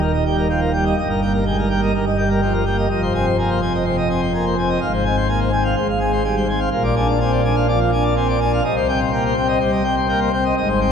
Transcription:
Already playing: D#1 D#2
0.01 A#2 A#4
0.14 D#5
0.25 G3 G5
0.37 A#4
0.49 F3 G5
0.61 A#4
0.73 G3 G5
0.86 D#5
0.97 G1 G2 D#5
1.10 A#4
1.21 A#3 G5
1.34 A#4
1.46 G#3 G5
1.58 A#4
1.70 A#3 G5
1.83 D#5
1.94 G1 G2 A#4
2.06 D#5
2.18 G3 G5
2.30 A#4
2.42 F3 G5
2.54 A#4
2.65 A#3 G5
2.78 D#5
2.90 F1 F2 D#5
3.02 C5
3.14 C4 G#5
3.26 C5
3.39 A#3 G#5
3.50 C5
3.61 C4 G#5
3.74 D#5
3.85 C3 C5
3.97 D#5
4.10 C4 G#5
4.22 C5
4.34 A#3 G#5
4.46 C5
4.58 C4 G#5
4.69 D#5
4.81 G#1 G#2 F5
4.93 C5
5.05 C4 G#5
5.17 C5
5.28 A#3 G#5
5.40 C5
5.52 C4 G#5
5.64 F5
5.76 G#1 G#2 C5
5.88 F5
6.00 G#3 G#5
6.12 C5
6.24 G3 G#5
6.36 C5
6.48 C4 G#5
6.60 F5
6.71 A#1 A#2 F5
6.84 D5
6.96 D4 G#5
7.08 D5
7.20 C4 G#5
7.32 D5
7.44 D4 G#5
7.56 F5
7.68 F3 D5
7.80 F5
7.92 D4 G#5
8.04 D5
8.16 C4 G#5
8.29 D5
8.41 D4 G#5
8.53 F5
8.64 C2 C3 D#5
8.76 C5
8.88 C4 G5
9.00 C5
9.12 A#3 G5
9.24 C5
9.36 C4 G5
9.48 D#5
9.60 G3 C5
9.72 D#5
9.84 C4 G5
9.96 C5
10.08 A#3 G5
10.21 C5
10.33 C4 G5
10.45 D#5
10.57 G#1 G#2 D#5
10.69 C5
10.81 C4 G5

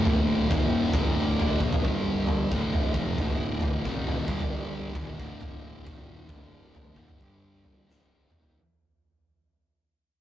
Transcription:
Already playing: D1 D2 A2 D3
0.05 floor tom
0.50 D#1 D#2 A#2 D#3, kick, floor tom
0.93 D1 D2 A2 D3, kick, floor tom
1.40 floor tom
1.60 A#1 A#2 F3 A#3, kick
1.73 floor tom
1.84 G1 G2 D3 G3, kick
2.27 floor tom
2.52 D1 D2 A2 D3, kick
2.73 floor tom
2.94 F1 F2 C3 F3, kick
3.18 D1 D2 A2 D3, kick, floor tom
3.61 floor tom
3.85 D#1 D#2 A#2 D#3, kick
4.07 floor tom
4.28 G1 G2 D3 G3, kick
4.40 floor tom
4.95 D#1 D#2 A#2 D#3, kick, floor tom
5.20 D1 D2 A2 D3, kick
5.41 floor tom
5.86 D#1 D#2 A#2 D#3, kick, floor tom
6.29 D1 D2 A2 D3, kick, floor tom
6.75 floor tom
6.96 D#1 D#2 A#2 D#3, kick, mid tom
7.08 floor tom
7.20 G1 G2 D3 G3, kick
7.64 floor tom
7.88 D1 D2 A2 D3, snare
8.31 D#1 D#2 A#2 D#3, mid tom
8.43 floor tom

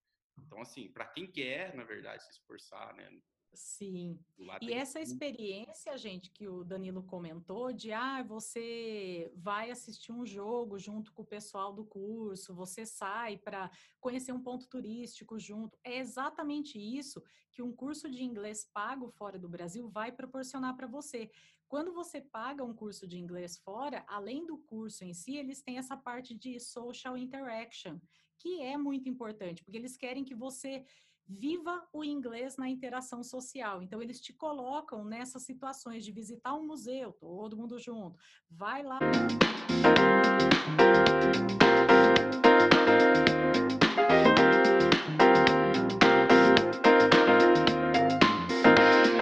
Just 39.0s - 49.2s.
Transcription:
Already playing: C4 D#4 F4 A#4
39.02 A#3 C4 G4
39.13 G#1 A#3 C4 F4, closed hi-hat, low conga
39.29 muted clean electric guitar stroke, closed hi-hat
39.41 kick, snare, clap, high conga
39.57 muted clean electric guitar stroke, closed hi-hat
39.68 E2 A#3 C4 F4, open hi-hat
39.84 C4 D#4 F4 A#4, muted clean electric guitar stroke, closed hi-hat, high conga
39.96 D#2 G3 C4 F4 G4 A#4, kick, closed hi-hat, muted conga
40.11 muted clean electric guitar stroke
40.23 G3 C4 G4, closed hi-hat, muted conga
40.39 D#2 G3 C4 F4, closed hi-hat
40.51 muted clean electric guitar stroke, kick, snare, clap, high conga
40.67 D#3, muted clean electric guitar stroke
40.78 G3 C4 F4 G4 A#4, closed hi-hat
40.94 D#2, muted clean electric guitar stroke, closed hi-hat
41.06 D#2, muted clean electric guitar stroke, kick, closed hi-hat, muted conga
41.21 G3 C4 F4, closed hi-hat
41.33 A#1 G3 C4 F4, closed hi-hat
41.49 muted clean electric guitar stroke, closed hi-hat
41.61 C2 C4 F4 G4 A#4, kick, snare, clap, high conga
41.76 muted clean electric guitar stroke, closed hi-hat
41.88 A1 G3 C4 F4 G4 A#4, open hi-hat
42.04 G3 C4 G4, closed hi-hat, high conga
42.16 G#1 C4 F4 C5, kick, closed hi-hat, muted conga
42.32 muted clean electric guitar stroke, closed hi-hat
42.44 C4 D#4 F4 A#4, closed hi-hat, muted conga
42.59 G#1 C4 F4 A#4, closed hi-hat
42.71 C4 D#4 F4 A#4, muted clean electric guitar stroke, kick, snare, clap, high conga
42.87 G#2 C4 D#4 F4 A#4, closed hi-hat
42.99 C4 F4 A#4, closed hi-hat
43.14 D#2, muted clean electric guitar stroke, closed hi-hat
43.27 D#2, muted clean electric guitar stroke, kick, closed hi-hat, muted conga
43.42 C4 F4 C5
43.54 G#1 C4 F4 A#4, closed hi-hat, muted conga
43.70 muted clean electric guitar stroke, closed hi-hat
43.81 kick, snare, clap, high conga
43.97 G#4 F5, muted clean electric guitar stroke
44.08 E2 C4 F4 G4 A#4 D#5, open hi-hat
44.24 D#4 C5, muted clean electric guitar stroke, closed hi-hat, high conga
44.36 D#2 G3 C4 F4 G4 A#4, kick, closed hi-hat, muted conga
44.52 muted clean electric guitar stroke, closed hi-hat
44.64 G3 C4 G4, closed hi-hat, muted conga
44.79 D#2 G3 C4 F4, closed hi-hat
44.92 muted fingered electric bass stroke, kick, snare, clap, high conga
45.07 D#3, muted clean electric guitar stroke
45.19 G3 C4 F4 G4 A#4, closed hi-hat
45.35 D#2, muted clean electric guitar stroke, closed hi-hat
45.47 D#2, muted clean electric guitar stroke, kick, closed hi-hat, muted conga
45.62 G3 C4 F4
45.74 A#1 G3 C4 F4, closed hi-hat
45.90 muted clean electric guitar stroke, closed hi-hat
46.02 C2 C4 F4 G4 A#4, kick, snare, clap, high conga
46.18 muted clean electric guitar stroke
46.29 A1 G3 C4 F4 G4 A#4, open hi-hat
46.44 G3 C4 G4, closed hi-hat, high conga
46.57 G#1 C4 F4 C5, kick, closed hi-hat, muted conga
46.72 muted clean electric guitar stroke, closed hi-hat
46.84 C4 D#4 F4 A#4, closed hi-hat, muted conga
47.00 G#1 C4 F4 A#4, closed hi-hat
47.11 C4 D#4 F4 A#4, muted fingered electric bass stroke, kick, snare, clap, high conga
47.27 G#2 C4 D#4 F4 A#4, muted clean electric guitar stroke
47.39 C4 F4 A#4, closed hi-hat
47.55 D#2, muted clean electric guitar stroke, closed hi-hat
47.67 D#2, muted clean electric guitar stroke, kick, closed hi-hat, muted conga
47.82 C4 F4 C5
47.94 G#1 C4 F4 A#4 F5, closed hi-hat
48.10 muted clean electric guitar stroke, closed hi-hat
48.21 G#2 C6, kick, snare, clap, high conga
48.37 F2, muted clean electric guitar stroke
48.49 C4 F4 A#4, open hi-hat
48.64 A1 C4 D#4 F4 A#4, muted clean electric guitar stroke, closed hi-hat, high conga
48.76 G#1 C3 A#3 C4 D#4 F4 A#4, kick, crash, muted conga
48.92 muted clean electric guitar stroke, closed hi-hat
49.04 muted clean electric guitar stroke, closed hi-hat, muted conga

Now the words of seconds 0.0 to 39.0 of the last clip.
então assim, para quem quer, na verdade, se esforçar, né? Sim. E essa experiência, gente, que o Danilo comentou, de ah, você vai assistir um jogo junto com o pessoal do curso, você sai para conhecer um ponto turístico junto, é exatamente isso que um curso de inglês pago fora do Brasil vai proporcionar para você. Quando você paga um curso de inglês fora, além do curso em si, eles têm essa parte de social interaction, que é muito importante, porque eles querem que você viva o inglês na interação social. Então, eles te colocam nessas situações de visitar um museu, todo mundo junto, vai lá